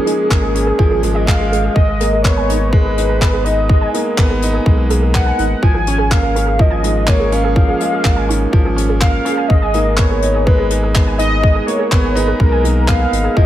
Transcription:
Already playing: F3 G#3 A#3 C#4 G#4
0.06 G#3 D#4, closed hi-hat
0.30 G#1 A#3, kick, clap
0.42 G#4
0.55 C#4, closed hi-hat
0.67 G#4
0.78 G#1 F3 G#4, kick
0.91 G#4
1.02 G#1 G#3 G#4, closed hi-hat
1.15 D#5
1.25 G#3 F5, kick, clap
1.40 G#4
1.52 G#3 G#4, closed hi-hat
1.64 G#4
1.74 G#1 G#3 G#4 D#5, kick
1.88 G#4
2.00 A#3 G#4, closed hi-hat
2.12 G#4
2.22 B3 C#5, kick, clap
2.36 G#5
2.49 D#4, closed hi-hat
2.71 G#3 B4, kick
2.85 G#4
2.98 D#4, closed hi-hat
3.09 G#4
3.21 B3 G#4, kick, clap
3.33 G#4
3.44 D#4 G#4 D#5, closed hi-hat
3.57 G#4
3.69 G#3, kick
3.81 G#5
3.94 A#3 D#4, closed hi-hat
4.18 G#1 B3, kick, clap
4.30 G#4
4.42 D#4, closed hi-hat
4.53 G#4
4.66 B1 G#3 G#4, kick
4.77 G#4
4.90 A#3 G#4, closed hi-hat
5.02 G#4
5.14 B3 F#5, kick, clap
5.26 G#5
5.39 G#1 D#4, closed hi-hat
5.63 G#1 F3 G#5, kick
5.74 G#4
5.87 C#4, closed hi-hat
5.98 G#4
6.11 A#3 F5, kick, clap
6.23 G#4
6.35 C#4 G#4, closed hi-hat
6.46 G#4
6.59 F3 D#5, kick
6.71 G#5
6.83 G#3 D#4, closed hi-hat
7.07 A#3 C#5, kick, clap
7.19 G#4
7.32 C#4 F5, closed hi-hat
7.44 G#4
7.56 F3 G#4, kick
7.68 G#4
7.80 G#3 G#4, closed hi-hat
7.93 G#4
8.05 G#1 A#3, kick, clap
8.16 G#5
8.29 C#4 D#4, closed hi-hat
8.53 G#1 F3, kick
8.65 G#4
8.76 C#4, closed hi-hat
8.89 G#4
9.01 A#3 G#4 F5, kick, clap
9.25 C#4 G#4, closed hi-hat
9.37 G#5
9.48 G#1 G#3 D#5, kick
9.62 G#5
9.74 A#3 D#4, closed hi-hat
9.96 B3 C#5, kick, clap
10.10 G#4
10.22 D#4, closed hi-hat
10.34 G#4
10.45 G#3 G#4 B4, kick
10.58 G#4
10.70 D#4 G#4, closed hi-hat
10.83 G#4
10.94 B3, kick, clap
11.07 G#5
11.18 D#4 D#5, closed hi-hat
11.43 G#3, kick
11.55 G#4
11.66 A#3 C#5, closed hi-hat
11.79 G#4
11.91 G#1 B3 G#4, kick, clap
12.03 G#4
12.15 D#4 G#4 B4, closed hi-hat
12.28 G#4
12.40 B1 G#3 A#4, kick
12.52 G#5
12.64 A#3 D#4, closed hi-hat
12.88 B3 F5, kick, clap
13.00 G#4
13.12 G#1 D#4, closed hi-hat
13.24 G#4
13.36 G#1 F3 G#4 D#5, kick

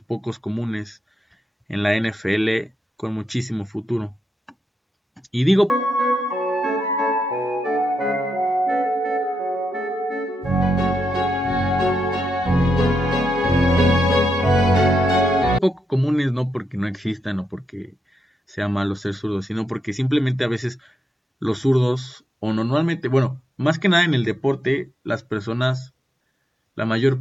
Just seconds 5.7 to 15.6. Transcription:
Already playing: C#6
5.98 B3 C#4 B4 C#5
6.30 F#3 A5
6.63 A3 C#4 A4 C#5
6.80 B5
6.96 A3 C#4 A4 C#5 A5
7.29 B2 G#5
7.63 A3 D4 A4 D5 F#5
7.98 C#3 G#3 C#4 G#4 B4 F5
8.33 F#3 F#5
8.67 A3 C#4 A4 B4
8.86 A4
9.04 A3 C#4 A4
9.22 G#4
9.39 F#3
9.55 F#4
9.72 A3 C#4 G#4 A4
9.91 A4
10.10 A3 C#4 A4
10.27 F#4
10.43 F#1 F#2 C#4 C#5 F#5
10.61 B4
10.78 F#3 A3 C#4 F#4 A4 C#5
11.13 F#3 A3 C#4 F#4 G#4 C#5
11.46 F#1 F#2 F#4
11.63 G#4
11.79 F#3 A3 C#4 F#4 A4 C#5
12.13 F#3 A3 C#4 F#4 C#5
12.45 F1 F2 B3 C#4 G#4 C#5 G#5
12.78 G#3 B3 F4 G#4 C#5
13.12 G#3 B3 G#4 C#5
13.45 F1 F2 C#5
13.77 G#3 B3 G#4 C#5
14.10 G#3 B3 G#4 C#5
14.42 F#1 F#2 A3 C#4 B4 C#5 F#5
14.75 F#3 C#4 F#4 A4 F#5
15.10 F#3 C#4 F#4 G#4 F#5
15.43 B1 B2 B3 F#4 D5

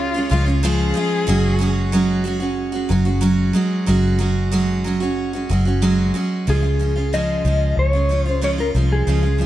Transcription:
Already playing: C#2 G#3 C#4 F4 C#5
0.00 F4
0.14 G#3 C#4 F4
0.29 C#2 F3 G#3 C#4 F4
0.46 G#3 C#4 F4
0.63 C#3 F3 G#3 C#4 F4 G#4
0.94 F3 G#3 C#4 F4
1.27 F#1 F#3 G#3 C#4 F#4
1.59 F#3 G#3 C#4 F#4
1.92 F#3 G#3 C#4 F#4
2.24 F#3 G#3 C#4 F#4
2.40 G#3 C#4 F#4
2.72 G#3 C#4 F#4
2.89 F#1 F#3 G#3 C#4 F#4
3.05 G#3 C#4 F#4
3.21 F#3 G#3 C#4 F#4
3.53 F#3 G#3 C#4 F#4
3.86 F#1 F#3 G#3 C#4 F#4
4.19 F#3 G#3 C#4 F#4
4.52 F#3 G#3 C#4 F#4
4.84 F#3 G#3 C#4 F#4
5.00 G#3 C#4 F#4
5.33 G#3 C#4 F#4
5.49 F#1 F#3 G#3 C#4 F#4
5.65 G#3 C#4 F#4
5.82 F#3 G#3 C#4 F#4
6.14 F#3 G#3 C#4 F#4
6.47 C#2 C#3 F3 G#3 C#4 F4 G#4
6.62 G#3 C#4 F4
6.79 F3 G#3 C#4 F4
6.96 G#3 C#4 F4
7.13 C#3 F3 G#3 C#4 F4 D#5
7.45 C#2 F3 G#3 C#4 F4
7.77 C#2 C#5
7.93 G#3 C#4 F4
8.09 F3 G#3 C#4 F4
8.25 G#3 C#4 F4 C5
8.41 C#3 F3 G#3 C#4 F4 C#5
8.58 G#3 C#4 F4 A#4
8.75 C2 F3 G#3 C#4 F4
8.92 G#4
9.07 C#2 C#3 F3 G#3 C#4 F4
9.23 G#3 C#4 F4
9.38 F3 G#3 C#4 F4

